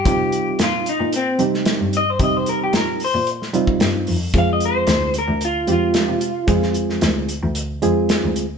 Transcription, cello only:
X:1
M:4/4
L:1/16
Q:1/4=112
K:Cm
V:1 name="Cello" clef=bass
C,2 z C, B,,3 B,,2 z C,3 G,,3 | C,2 z C, B,,3 B,,2 z C,2 G,,2 F,,2 | F,,2 z F,, D,,3 D,,2 z F,,3 C,3 | F,,2 z F,, D,,3 D,,2 z F,,3 D,,3 |]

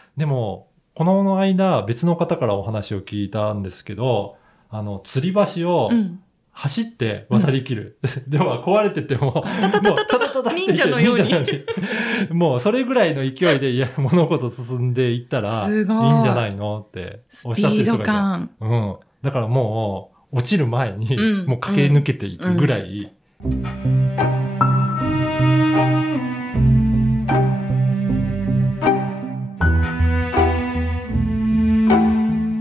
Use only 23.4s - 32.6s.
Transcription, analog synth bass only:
X:1
M:4/4
L:1/8
Q:1/4=78
K:Clyd
V:1 name="Analog synth bass" clef=bass
C, C, C, C, C, C, C, C, | C, C, C, C, C, C, C, C, | E,, E,, E,, E,, E,, E,, E,, E,, |]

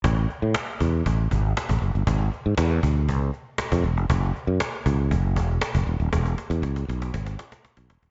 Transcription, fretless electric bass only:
X:1
M:4/4
L:1/16
Q:1/4=118
K:A
V:1 name="Fretless electric bass" clef=bass
A,,,2 z A,, z2 E,,2 A,,,2 G,,,2 z A,,, F,,, =G,,, | G,,,2 z G,, E,,2 D,,2 C,,2 z3 ^E,, =E,,, ^E,,, | F,,,2 z F,, z2 C,,2 F,,,2 E,,,2 z F,,, E,,, ^D,,, | E,,,2 z E,, C,,2 B,,,2 G,,,2 z3 B,,, E,,, ^D,,, |]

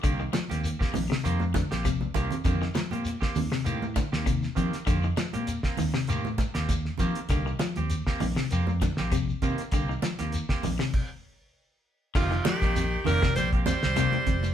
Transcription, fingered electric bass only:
X:1
M:4/4
L:1/16
Q:"Swing 16ths" 1/4=99
K:Cdor
V:1 name="Fingered electric bass" clef=bass
C,,2 z E,,2 z B,,, z F,,3 B,,,3 C,, z | F,,2 z B,,2 z E,, z A,,3 E,,3 F, z | F,,2 z B,,2 z E,, z A,,3 E,,3 F, z | C,,2 z E,,2 z B,,, z F,,3 B,,,3 C, z |
C,,2 z E,,2 z B,,, z8 z | F,,,2 z B,,,3 F,,,2 B,,,3 C,,2 z F,,,2 |]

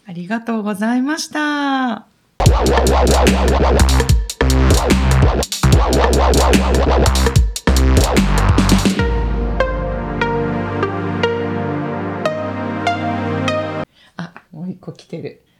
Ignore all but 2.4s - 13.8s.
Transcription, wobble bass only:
X:1
M:4/4
L:1/16
Q:"Swing 16ths" 1/4=147
K:Cdor
V:1 name="Wobble bass" clef=bass
C,,6 C,,2 C,,3 C,,2 z3 | z6 C,,2 z3 C,,2 z3 | C,,6 C,,2 C,,3 C,,2 z3 | z6 C,,2 z8 |
z16 | z16 | z16 |]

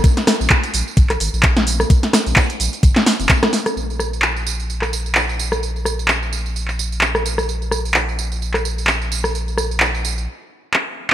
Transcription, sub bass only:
X:1
M:4/4
L:1/16
Q:"Swing 16ths" 1/4=129
K:Abmix
V:1 name="Sub bass" clef=bass
z3 B,,, z2 B,,, z A,,, B,,, A,,, B,,,4 z | z3 B,,, z2 B,,, z A,,, z2 F,,, z4 | B,,,16- | B,,,16- |
B,,,16- | B,,,8 z8 |]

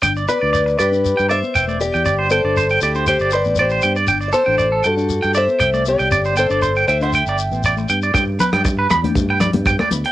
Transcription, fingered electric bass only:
X:1
M:4/4
L:1/16
Q:1/4=118
K:G
V:1 name="Fingered electric bass" clef=bass
G,,,2 z D,,3 G,,3 G,,2 z E,,,3 E,, | G,,,3 G,,,3 D,,3 G,,,2 A,,,3 G,,2 | G,,,2 z A,,,3 G,,3 G,,2 z C,,3 C,, | G,,,3 G,,,3 D,,3 G,,,2 A,,,3 G,,2 |
G,,2 z G,,3 E,,2 G,,3 G,,2 z D,, z |]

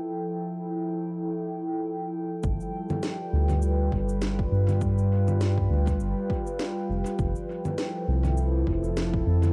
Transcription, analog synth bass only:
X:1
M:4/4
L:1/8
Q:"Swing 16ths" 1/4=101
K:Gmix
V:1 name="Analog synth bass" clef=bass
z8 | G,,, z2 D,,2 G,,,2 G,,- | G,,3 D,, G,,, z2 F,,, | F,,, z2 C,,2 F,,,2 F,, |]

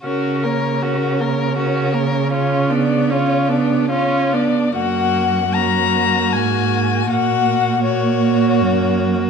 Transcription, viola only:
X:1
M:3/4
L:1/8
Q:1/4=77
K:F#
V:1 name="Viola"
C A, C A, C A, | C B, C B, C B, | A,2 A,4 | A,2 A,4 |]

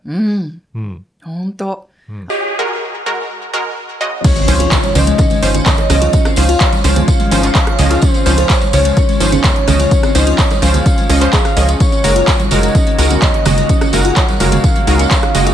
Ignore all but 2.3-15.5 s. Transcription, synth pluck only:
X:1
M:4/4
L:1/16
Q:1/4=127
K:Db
V:1 name="Synth pluck"
z2 [A,GB] z3 [A,GB]4 [A,GB] z3 [D,A,Ge] z | z2 [F,Dc] z3 [F,Dc]4 [F,Dc] z3 [F,De] z | z2 [F,Dc] z3 [F,Dc]4 [F,Dc] z3 [F,De] z | z2 [F,Dc] z3 [F,Dd]4 [F,Dc] z3 [F,De] z |
z2 [F,Dc] z3 [F,Dc]4 [F,De] [F,Dc] z2 [F,De] z | z2 [A,GB] z3 [A,GB]4 [A,GB] z3 [A,Ge] z | z2 [A,GB] z3 [A,GB]4 [A,GB] z3 [A,Ge] z |]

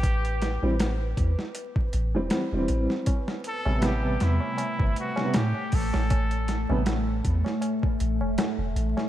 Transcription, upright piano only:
X:1
M:4/4
L:1/16
Q:"Swing 16ths" 1/4=79
K:Am
V:1 name="Upright piano" clef=bass
z3 [E,G,C] z6 z [E,G,C]2 [E,G,C]3 | z3 [C,G,B,]8 [C,G,B,] z4 | z3 [C,G,B,] z12 |]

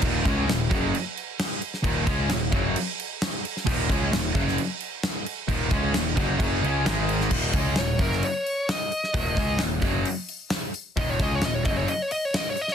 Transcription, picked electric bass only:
X:1
M:4/4
L:1/8
Q:1/4=132
K:Ab
V:1 name="Picked electric bass" clef=bass
E,,, D,, E,,, _G,,, z4 | E,,, D,, E,,, _G,,, z4 | E,,, D,, E,,, _G,,, z4 | E,,, D,, E,,, _G,,, G,,, D,, A,,,2 |
E,,, D,, E,,, _G,,, z4 | E,,, D,, E,,, _G,,, z4 | E,,, D,, E,,, _G,,, z4 |]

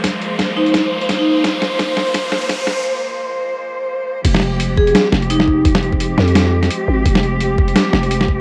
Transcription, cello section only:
X:1
M:4/4
L:1/8
Q:"Swing 16ths" 1/4=171
K:Fm
V:1 name="Cello section"
[F,A,B,c]8- | [F,A,B,c]8- | [F,A,B,c]8 | [F,A,CG]8- |
[F,A,CG]8- | [F,A,CG]8 |]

